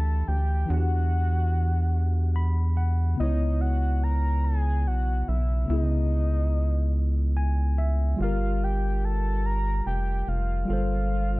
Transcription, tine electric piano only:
Already playing: E3 D4 G4 E5
0.66 E3 D4
0.71 F#4 F#5
0.77 G4
2.36 B5
2.77 F#5
3.15 C#3 B3
3.20 E4 C#5
5.65 C#3 B3
5.71 E4 G#4
7.37 G#5
7.78 E5
8.16 G3 F4
8.21 G4 A#4
10.65 G3 F4
10.71 A4 C5

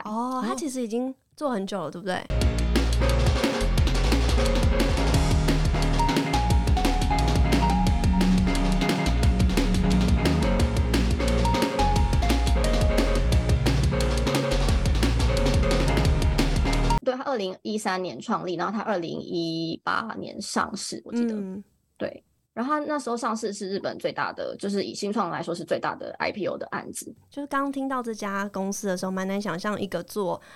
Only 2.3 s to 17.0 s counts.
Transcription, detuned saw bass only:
2.33 A#1
2.41 A#1
2.68 A#1
3.60 F1
4.04 A#1
4.46 F1
4.63 F1
4.97 G#1
5.06 A#1
5.14 D#1
5.40 D#1
6.33 A#1
6.76 D#1
7.19 A#1
7.35 A#1
7.79 D#1
7.87 D#1
8.13 D#1
9.06 A#1
9.49 D#1
9.91 A#1
10.08 A#1
10.25 D#2
10.42 F#1
10.59 A#1
10.86 A#1
11.79 F1
12.22 A#1
12.64 F1
12.81 F1
13.24 A#1
13.32 A#1
13.58 A#1
14.52 F1
14.95 A#1
15.37 F1
15.54 F1
15.88 G#1
15.97 A#1
16.05 D#1
16.31 D#1

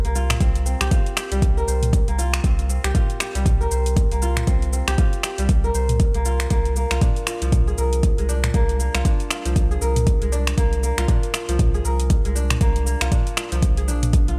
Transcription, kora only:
Already playing: G3 C4 F4 G4 A#4 C5
0.05 A#3
0.15 F4
0.41 C4
0.66 C4
0.81 G4
0.91 F4
1.17 G4
1.32 G3
1.57 A#4
1.68 C5
2.08 A#3
2.18 F4
2.44 C4
2.69 C4
2.84 G4
2.95 F4
3.20 G4
3.35 G3
3.61 A#4
3.71 C5
4.12 A#3
4.22 F4
4.47 C4
4.73 C4
4.88 G4
4.98 F4
5.24 G4
5.39 G3
5.64 A#4
5.75 C5
6.15 A#3
6.25 F4
6.51 A#3
6.76 A#3
6.91 F4
7.02 D4
7.27 F4
7.42 F3
7.67 G#4
7.78 A#4
8.18 G#3
8.29 D4
8.54 A#3
8.80 A#3
8.95 F4
9.05 D4
9.30 F4
9.46 F3
9.71 G#4
9.81 A#4
10.22 G#3
10.32 D4
10.57 A#3
10.83 A#3
10.98 F4
11.08 D4
11.34 F4
11.49 F3
11.74 G#4
11.85 A#4
12.25 G#3
12.35 D4
12.61 A#3
12.86 A#3
13.01 F4
13.12 D4
13.37 F4
13.52 F3
13.77 G#4
13.88 D4
14.28 F4

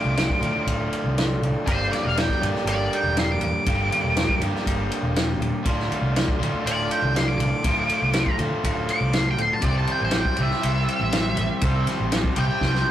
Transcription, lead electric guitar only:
Already playing: D6
1.67 C5
1.93 D5
2.06 F5
2.18 G5
2.68 D5
2.95 G5
3.19 C6
3.32 D6
3.44 D6
6.66 D5
6.92 G5
7.17 C6
7.28 D6
7.38 D6
8.90 D6
9.14 C6
9.31 G5
9.42 C6
9.53 A5
9.62 D5
9.78 A5
9.92 G5
10.05 C5
10.18 G5
10.42 E5
12.39 G5

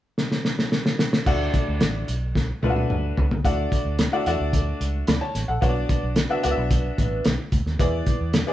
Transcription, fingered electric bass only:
1.27 D2
1.69 D2
1.82 A1
2.09 B1
2.63 C#2
2.90 D2
3.17 C#2
3.45 D2
3.85 D2
4.27 E2
4.40 D2
4.81 C#2
5.08 D2
5.35 A1
5.49 A#1
5.62 B1
6.03 B1
6.45 C#2
6.58 B1
6.99 A1
7.26 B1
7.52 D2
7.66 D#2
7.80 E2
8.21 E2

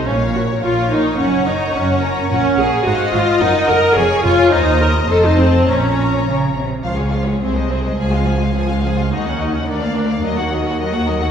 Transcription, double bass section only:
0.07 A#1
0.63 A#1
1.19 F#1
1.74 F#1
2.30 A#1
2.58 A#1
2.85 G#1
3.13 G#1
3.41 F#1
3.69 F#1
3.97 F1
4.25 F1
4.53 D#2
5.10 F1
5.68 A#1
6.84 C#2
7.42 C2
7.99 C#2
9.13 D#2
9.69 D2
10.24 D#2

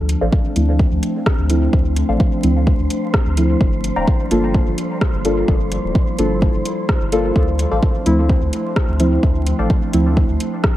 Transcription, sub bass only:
Already playing: D2
0.21 A1
0.56 D2
0.92 D2
1.38 D2
1.73 D2
2.09 A1
2.43 D2
2.79 D2
3.26 D2
3.61 G1
3.96 D1
4.31 G1
4.67 G1
5.14 G1
5.48 G1
5.84 D1
6.18 G1
6.54 G1
7.01 G1
7.36 D2
7.71 A1
8.06 D2
8.42 D2
8.88 D2
9.23 D2
9.59 A1
9.93 D2
10.29 D2

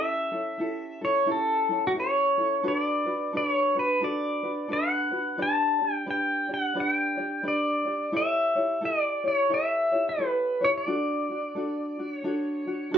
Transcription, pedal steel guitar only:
Already playing: E5
1.05 C#5
1.32 A4
1.87 F#4
2.00 C#5
2.68 D5
3.37 D5
3.48 C#5
3.79 B4
4.04 D5
4.73 F#5
5.42 A5
5.93 G5
6.11 G5
6.54 F#5
6.80 G5
7.48 D5
8.17 E5
8.85 D5
9.28 C#5
9.54 E5
10.09 B4
10.64 C#5
10.78 D5
12.13 C#5

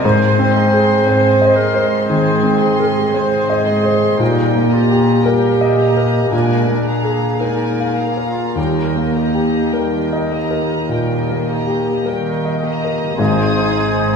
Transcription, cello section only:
0.04 G#2
1.06 G#2
2.11 G#2
3.14 G#2
4.19 A#2
5.26 A#2
6.31 A#2
7.41 A#2
8.57 D#3
9.73 D#3
10.91 D#3
12.07 D#3
13.19 G#2

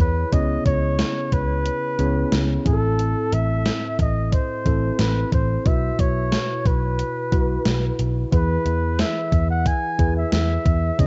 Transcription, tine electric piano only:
Already playing: E4 G#4 C#5
0.32 C#3 B3 C#4 E4 G#4 C#5
1.99 B3 C#4 E4 G#4 C#5
2.65 A2 C4 E4 G#4
2.73 A4
4.65 C4 E4 A4
5.65 B2 E4 F#4 B4
7.32 E4 F#4 B4
8.32 E3 E4 G#4 B4
9.99 E4 G#4 B4
10.98 C#3 B3 C#4 E4 G#4 C#5

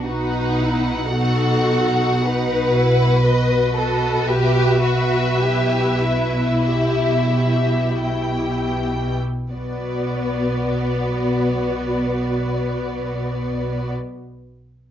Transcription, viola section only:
0.07 F#4 B4
0.58 E4
1.10 D#4 A4
2.22 D#4 F#4
2.75 E4
3.27 F#4 B4
5.41 E4
6.67 G4
7.33 G4
8.00 E4 G4
9.50 B3 F#4

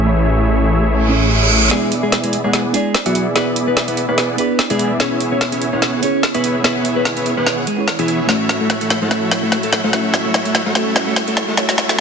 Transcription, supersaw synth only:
Already playing: A3 E4 G#4 C#5 E5
1.71 B3 E4 G#4 D5 E5
2.44 B3 E4 G#4 D5 F#5
3.06 B3 E4 G#4 D5 E5
3.36 B3 E4 G#4 D5 E5
4.08 B3 E4 G#4 D5 F#5
4.70 B3 E4 G#4 D5 E5
5.00 B3 E4 G#4 C#5 E5
5.73 B3 E4 G#4 C#5 F#5
6.34 B3 E4 G#4 C#5 E5
6.64 B3 E4 G#4 C#5 E5
7.37 B3 E4 G#4 C#5 F#5
7.99 B3 E4 G#4 C#5 E5
8.29 A3 E4 F#4 C#5 E5
9.02 A3 E4 F#4 C#5 F#5
9.11 A3 E4 F#4 C#5 E5
9.84 A3 E4 F#4 C#5 F#5
9.93 A3 E4 F#4 C#5 E5
10.66 A3 E4 F#4 C#5 F#5
10.75 A3 E4 F#4 C#5 E5
11.48 A3 E4 F#4 C#5 F#5
11.57 A3 E4 F#4 C#5 E5

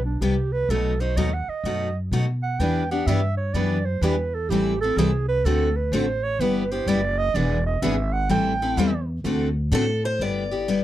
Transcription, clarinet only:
0.05 D4
0.21 G4
0.52 B4
0.70 A4
1.01 C5
1.17 D#5
1.33 F#5
1.49 D#5
2.43 F#5
2.60 G5
2.91 F#5
3.06 E5
3.37 C#5
3.54 D5
3.85 C5
4.03 B4
4.34 A4
4.49 G4
4.81 A4
4.97 G#4
5.28 B4
5.45 A4
5.76 B4
5.93 C5
6.23 C#5
6.40 B4
6.72 C5
6.88 D5
7.18 D#5
7.35 D5
7.66 D#5
7.82 E5
8.13 F#5
8.31 G5

